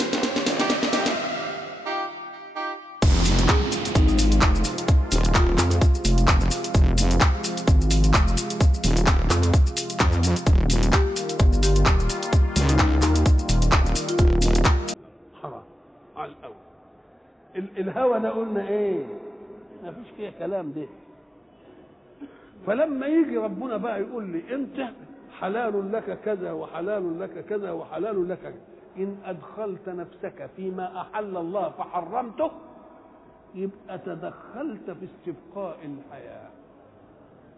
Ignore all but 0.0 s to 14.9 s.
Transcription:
Already playing: D#3 G3 C4 D#4 F4 G4 F5, riser
0.00 snare, open hi-hat
0.13 G1, snare, closed hi-hat
0.23 snare, closed hi-hat
0.36 snare
0.46 C#2, snare, open hi-hat
0.60 D#4 F4 G4, snare, closed hi-hat
0.70 snare, closed hi-hat
0.83 snare
0.93 D#1 D#4 F4 G4, snare, open hi-hat
1.06 snare, closed hi-hat
1.86 D#4 F4 G4
2.56 D#4 F4 G4
3.02 F1 C3 F3 G#3 F4, kick, closed hi-hat, crash, downlifter, maracas
3.25 open hi-hat, maracas
3.38 closed hi-hat, maracas
3.49 G#4, kick, clap, closed hi-hat, maracas
3.72 open hi-hat, maracas
3.85 closed hi-hat, maracas
3.95 G#1 D#4, kick, closed hi-hat, maracas
4.08 D#4, maracas
4.19 open hi-hat, maracas
4.32 closed hi-hat, maracas
4.41 F1, kick, clap, closed hi-hat, maracas
4.55 maracas
4.64 open hi-hat, maracas
4.78 closed hi-hat, maracas
4.88 kick, closed hi-hat, maracas
5.12 D#1, open hi-hat, maracas
5.24 closed hi-hat, maracas
5.35 F4, kick, clap, closed hi-hat, maracas
5.58 F2, clap, open hi-hat, maracas
5.71 closed hi-hat, maracas
5.81 kick, closed hi-hat, maracas
5.95 maracas
6.05 F1, open hi-hat, maracas
6.18 closed hi-hat, maracas
6.28 F1, kick, clap, closed hi-hat, maracas
6.40 maracas
6.51 open hi-hat, maracas
6.64 closed hi-hat, maracas
6.74 F1, kick, closed hi-hat, maracas
6.98 open hi-hat, maracas
7.11 closed hi-hat, maracas
7.21 kick, clap, closed hi-hat, maracas
7.44 open hi-hat, maracas
7.57 closed hi-hat, maracas
7.67 G#1, kick, closed hi-hat, maracas
7.81 maracas
7.91 open hi-hat, maracas
8.04 closed hi-hat, maracas
8.14 F1, kick, clap, closed hi-hat, maracas
8.28 maracas
8.37 open hi-hat, maracas
8.50 closed hi-hat, maracas
8.60 kick, closed hi-hat, maracas
8.74 maracas
8.84 D#1, open hi-hat, maracas
8.97 closed hi-hat, maracas
9.07 kick, clap, closed hi-hat, maracas
9.30 F2, clap, open hi-hat, maracas
9.43 closed hi-hat, maracas
9.54 kick, closed hi-hat, maracas
9.66 maracas
9.77 open hi-hat, maracas
9.90 closed hi-hat, maracas
10.00 F2, kick, clap, closed hi-hat, maracas
10.12 maracas
10.23 open hi-hat, maracas
10.36 closed hi-hat, maracas
10.46 D#1 D#3 G3 A#3 F4, kick, closed hi-hat, maracas
10.70 open hi-hat, maracas
10.83 closed hi-hat, maracas
10.93 G4, kick, clap, closed hi-hat, maracas
11.16 open hi-hat, maracas
11.29 closed hi-hat, maracas
11.39 G1, kick, closed hi-hat, maracas
11.53 maracas
11.63 G4, open hi-hat, maracas
11.76 closed hi-hat, maracas
11.86 D#1, kick, clap, closed hi-hat, maracas
12.00 maracas
12.10 open hi-hat, maracas
12.23 closed hi-hat, maracas
12.33 kick, closed hi-hat, maracas
12.56 C#2, open hi-hat, maracas
12.69 D#4, closed hi-hat, maracas
12.79 kick, clap, closed hi-hat, maracas
13.02 D#2, clap, open hi-hat, maracas
13.16 closed hi-hat, maracas
13.26 kick, closed hi-hat, maracas
13.39 maracas
13.49 D#1, open hi-hat, maracas
13.62 closed hi-hat, maracas
13.72 D#1, kick, clap, closed hi-hat, maracas
13.86 maracas
13.95 open hi-hat, maracas
14.09 F4, closed hi-hat, maracas
14.18 D#1 D#4 F4, kick, closed hi-hat, maracas
14.42 open hi-hat, maracas
14.55 closed hi-hat, maracas
14.65 kick, clap, closed hi-hat, maracas
14.88 open hi-hat, maracas

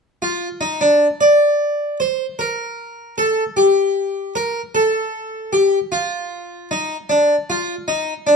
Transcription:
0.22 F4
0.61 D#4
0.81 D4
1.21 D5
2.00 C5
2.39 A#4
3.18 A4
3.57 G4
4.35 A#4
4.75 A4
5.53 G4
5.92 F4
6.71 D#4
7.09 D4
7.50 F4
7.88 D#4
8.27 D4

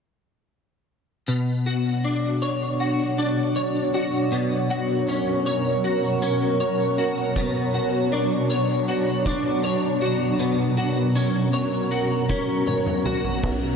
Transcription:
1.28 B2 F#3 D4 C#5
1.66 F#4
2.04 D4
2.42 C#5
2.80 F#4
3.18 D4
3.56 C#5
3.94 F#4
4.32 B2 A#4
4.70 F#4
5.09 C#4
5.46 C#5
5.84 F#4
6.22 C#4
6.60 C#5
6.98 F#4
7.36 B2 F#3 D4, kick, closed hi-hat
7.73 F#4, closed hi-hat
8.12 D4, closed hi-hat
8.50 C#5, closed hi-hat
8.88 F#4, closed hi-hat
9.26 D4, kick, closed hi-hat
9.63 C#5, closed hi-hat
10.01 F#4, closed hi-hat
10.39 B2 A#4, closed hi-hat
10.77 F#4, closed hi-hat
11.15 C#4, closed hi-hat
11.53 C#5, closed hi-hat
11.91 F#4, closed hi-hat
12.29 C#4, kick, closed hi-hat
12.67 C#5, high tom
12.86 mid tom
13.06 F#4, mid tom
13.24 floor tom
13.43 B1 D3 B3, kick, crash

